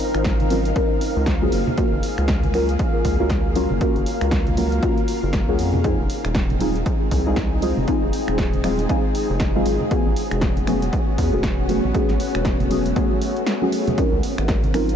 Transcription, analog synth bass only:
0.15 0.73 G#1 loud
1.16 1.49 C#2 loud
1.52 1.65 F#1 medium
1.93 2.01 F#1 loud
2.18 2.77 C#2 loud
3.05 3.17 C#2 medium
3.20 3.67 C#2 loud
3.71 3.79 F#1 medium
3.96 4.05 F#1 loud
4.21 4.80 C#2 loud
5.23 5.48 F#1 loud
5.48 5.60 C#2 medium
5.59 5.95 F2 medium
5.99 6.08 F1 loud
6.25 6.83 D#1 medium
7.11 7.24 C2 medium
7.26 7.73 C2 loud
7.77 7.86 F1 medium
8.03 8.11 F1 loud
8.28 8.87 D#1 loud
9.30 9.63 F1 loud
9.66 9.78 G#1 medium
10.06 10.15 A1 loud
10.32 10.90 E1 loud
11.18 11.31 E2 medium
11.33 11.80 E1 loud
11.84 11.93 A1 medium
12.09 12.18 A1 loud
12.35 12.94 E1 loud
14.13 14.22 C#2 loud
14.38 14.95 G#1 loud

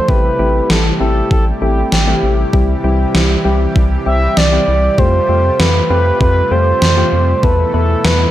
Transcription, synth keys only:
0.09 0.31 A3 medium
0.09 0.31 C4 medium
0.09 0.31 E4 medium
0.09 0.31 G4 medium
0.39 0.84 A3 medium
0.39 0.84 C4 medium
0.39 0.84 E4 medium
0.39 0.84 G4 medium
1.00 1.45 A3 medium
1.00 1.45 C4 medium
1.00 1.45 E4 medium
1.00 1.45 G4 medium
1.62 1.95 A3 medium
1.62 1.95 C4 medium
1.62 1.95 E4 medium
1.62 1.95 G4 medium
2.07 2.41 A3 medium
2.07 2.41 C4 medium
2.07 2.41 E4 medium
2.07 2.41 G4 medium
2.53 2.76 G3 medium
2.53 2.76 C4 medium
2.53 2.76 E4 medium
2.53 2.76 G4 medium
2.84 3.29 G3 medium
2.84 3.29 C4 medium
2.84 3.29 E4 medium
2.84 3.29 G4 medium
3.45 3.90 G3 medium
3.45 3.90 C4 medium
3.45 3.90 E4 medium
3.45 3.90 G4 loud
4.06 4.40 G3 medium
4.06 4.40 C4 medium
4.06 4.40 E4 medium
4.06 4.40 G4 medium
4.52 4.86 G3 medium
4.52 4.86 C4 medium
4.52 4.86 E4 medium
4.52 4.86 G4 medium
4.98 5.21 A3 medium
4.98 5.21 C4 medium
4.98 5.21 F4 medium
4.98 5.21 G4 medium
5.29 5.74 A3 medium
5.29 5.74 C4 medium
5.29 5.74 F4 medium
5.29 5.74 G4 medium
5.90 6.35 A3 medium
5.90 6.35 C4 medium
5.90 6.35 F4 medium
5.90 6.35 G4 medium
6.51 6.85 A3 medium
6.51 6.85 C4 medium
6.51 6.85 F4 medium
6.51 6.85 G4 medium
6.97 7.31 A3 medium
6.97 7.31 C4 medium
6.97 7.31 F4 medium
6.97 7.31 G4 medium
7.43 7.66 A3 medium
7.43 7.66 B3 medium
7.43 7.66 E4 medium
7.43 7.66 A4 medium
7.74 8.19 A3 medium
7.74 8.19 B3 medium
7.74 8.19 E4 medium
7.74 8.19 B4 medium

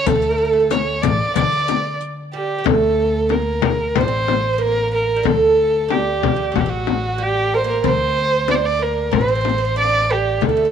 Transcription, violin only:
0.06 0.72 A4 medium
0.71 1.04 C#5 medium
1.02 1.35 D5 medium
1.36 1.97 D5 medium
2.34 2.68 G4 medium
2.66 3.33 A4 medium
3.31 3.99 A#4 medium
3.98 4.53 C5 medium
4.53 4.63 C5 medium
4.61 4.93 A#4 medium
4.94 5.28 A#4 medium
5.27 5.92 A4 medium
5.91 6.57 G4 medium
6.56 6.62 F#4 medium
6.60 6.71 G4 medium
6.70 7.24 F#4 medium
7.22 7.55 G4 medium
7.54 7.58 A#4 medium
7.54 7.69 C5 medium
7.68 7.85 A#4 medium
7.86 8.52 C5 loud
8.51 8.57 D5 medium
8.55 8.67 C5 medium
8.65 8.84 D5 medium
8.83 9.16 A#4 medium
9.15 9.78 C5 medium
9.79 10.14 D5 medium
10.12 10.45 G4 medium
10.44 10.71 A4 medium

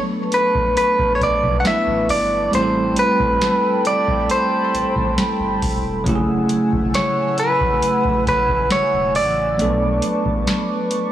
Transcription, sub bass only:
1.21 1.30 B1 soft
1.43 1.63 B1 medium
1.87 2.07 A1 medium
2.09 2.49 G1 medium
2.53 2.94 A1 loud
3.20 3.40 G1 loud
4.74 4.83 A1 medium
4.96 5.16 A1 medium
5.40 5.64 G1 loud
5.62 6.08 E1 loud
6.06 6.46 F#1 loud
6.73 6.93 E1 loud
8.27 8.36 F#1 medium
8.49 8.69 F#1 medium
8.93 9.17 E1 medium
9.15 9.61 A1 loud
9.59 9.99 B1 loud
10.26 10.46 A1 loud

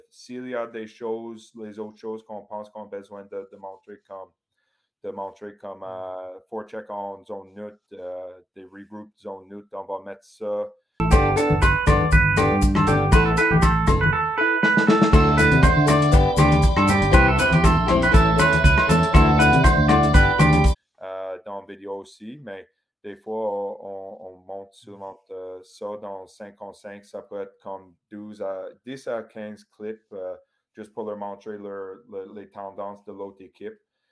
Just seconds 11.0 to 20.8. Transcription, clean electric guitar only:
11.00 11.10 A4 medium
11.11 11.35 G4 medium
11.37 11.61 A4 medium
11.62 11.86 B4 medium
11.87 12.11 D5 medium
12.13 12.36 B4 medium
12.38 12.61 G4 medium
12.76 12.87 A4 medium
12.88 13.11 G4 medium
13.13 13.25 B4 medium
13.26 13.37 A4 medium
13.38 13.50 B4 medium
13.51 13.62 G4 medium
13.63 13.87 A4 medium
14.01 14.12 B4 medium
14.13 14.37 A4 medium
14.38 14.62 B4 medium
14.63 14.87 B4 medium
14.87 15.12 A4 medium
15.13 15.37 A4 medium
15.37 15.62 B4 medium
15.63 15.87 C5 medium
15.88 16.12 D5 medium
16.14 muted clean electric guitar stroke medium
16.39 16.63 G4 medium
16.77 16.88 A4 medium
16.90 17.13 G4 medium
17.14 17.27 B4 medium
17.28 17.39 A4 medium
17.39 17.52 B4 medium
17.53 17.64 G4 medium
17.65 17.88 A4 medium
18.03 18.14 B4 medium
18.14 18.38 A4 medium
18.39 18.63 B4 medium
18.64 18.88 B4 medium
18.89 19.13 A4 medium
19.14 19.38 A4 medium
19.39 19.63 B4 medium
19.64 19.88 C5 medium
19.88 20.13 D5 medium
20.14 20.38 B4 medium
20.39 20.63 G4 medium

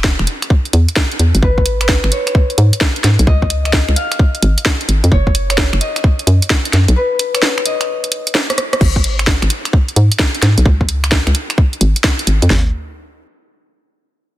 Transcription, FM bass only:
0.00 0.16 E1 loud
0.19 0.26 E1 medium
0.73 0.87 E2 loud
1.20 1.33 E2 medium
1.35 1.42 G#1 loud
1.43 2.01 G#1 loud
2.04 2.11 G#1 medium
2.58 2.71 G#2 loud
3.04 3.18 G#2 medium
3.19 3.26 B1 loud
3.27 3.86 C#2 loud
3.88 3.95 C#2 medium
4.42 4.56 G#1 loud
4.89 5.02 G#1 medium
5.04 5.11 F2 loud
5.12 5.70 F#1 loud
5.73 5.80 F#1 medium
6.27 6.40 F#2 loud
6.73 6.87 F#2 medium
6.88 6.95 B1 loud
8.81 9.39 G#1 loud
9.42 9.49 G#1 medium
9.96 10.10 G#2 loud
10.43 10.56 G#2 medium
10.58 10.65 B1 loud
10.66 11.24 C#2 loud
11.27 11.34 C#2 medium
11.81 11.94 G#1 loud
12.27 12.41 G#1 medium
12.42 12.49 F2 loud
12.50 12.72 G#1 loud

